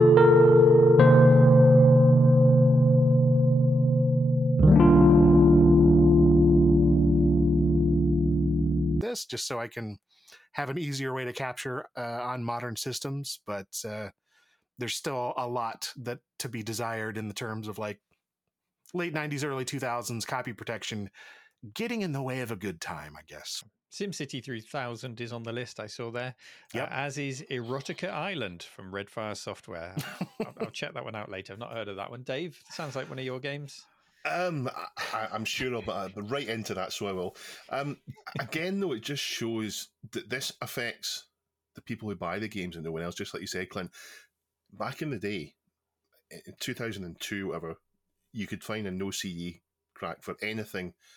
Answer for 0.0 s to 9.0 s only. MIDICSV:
0, 0, Header, 1, 2, 480
1, 0, Start_track
1, 0, Key_signature, -3, "minor"
1, 0, Tempo, 500000
1, 8653, End_track
2, 0, Start_track
2, 0, Title_t, "Tine electric piano"
2, 0, Program_c, 0, 4
2, 0, Control_c, 0, 64, 127
2, 0, Note_on_c, 0, 48, 53
2, 0, Note_on_c, 0, 51, 48
2, 0, Note_on_c, 0, 58, 60
2, 0, Note_on_c, 0, 65, 69
2, 0, Note_on_c, 0, 69, 96
2, 164, Note_on_c, 0, 70, 99
2, 167, Note_off_c, 0, 69, 0
2, 947, Note_off_c, 0, 48, 0
2, 947, Note_on_c, 0, 48, 58
2, 949, Control_c, 0, 64, 0
2, 951, Note_off_c, 0, 51, 0
2, 951, Note_on_c, 0, 51, 51
2, 954, Note_off_c, 0, 58, 0
2, 956, Note_on_c, 0, 72, 95
2, 958, Note_off_c, 0, 65, 0
2, 960, Note_on_c, 0, 58, 64
2, 970, Note_off_c, 0, 70, 0
2, 1097, Control_c, 0, 64, 127
2, 1491, Note_off_c, 0, 48, 0
2, 1493, Note_off_c, 0, 51, 0
2, 1498, Note_off_c, 0, 58, 0
2, 2487, Note_off_c, 0, 72, 0
2, 4409, Note_on_c, 0, 36, 79
2, 4444, Note_on_c, 0, 51, 75
2, 4487, Note_on_c, 0, 55, 69
2, 4503, Control_c, 0, 64, 0
2, 4527, Note_on_c, 0, 58, 72
2, 4565, Note_on_c, 0, 62, 74
2, 4604, Note_on_c, 0, 65, 93
2, 4690, Control_c, 0, 64, 127
2, 7303, Note_off_c, 0, 36, 0
2, 7339, Note_off_c, 0, 51, 0
2, 7382, Note_off_c, 0, 55, 0
2, 7422, Note_off_c, 0, 58, 0
2, 7460, Note_off_c, 0, 62, 0
2, 7498, Note_off_c, 0, 65, 0
2, 8653, End_track
0, 0, End_of_file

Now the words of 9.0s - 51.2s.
this, just so I can have an easier way to capture uh, on modern systems. But uh, there's still a lot that to be desired in the terms of like late 90s, early 2000s copy protection, getting in the way of a good time, I guess. SimCity 3000 is on the list I saw there, Yep. uh, as is Erotica Island from Redfire Software. I'll, I'll check that one out later. I've not heard of that one. Dave, sounds like one of your games. Um, I, I'm sure I'll but but right into that, so I will. Um, again, though, it just shows that this affects the people who buy the games and no one else. Just like you said, Clint. Back in the day, in 2002, whatever, you could find a no CD crack for anything